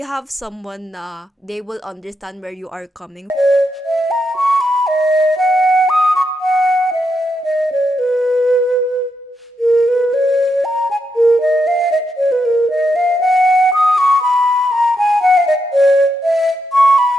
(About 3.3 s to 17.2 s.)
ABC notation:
X:1
M:3/4
L:1/16
Q:1/4=117
K:B
V:1 name="Flute"
c3 z e2 a2 c'2 b2 | d4 f4 d'2 c'2 | f4 e4 d2 c2 | B8 z4 |
[K:A#phr] A2 B2 c4 a2 g2 | A2 d2 e2 d2 c B A2 | d2 e2 f4 d'2 c'2 | b4 a2 g2 f e d2 |
[K:C#dor] c3 z e4 c'2 b2 |]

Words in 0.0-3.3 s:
have someone na they will understand where you are coming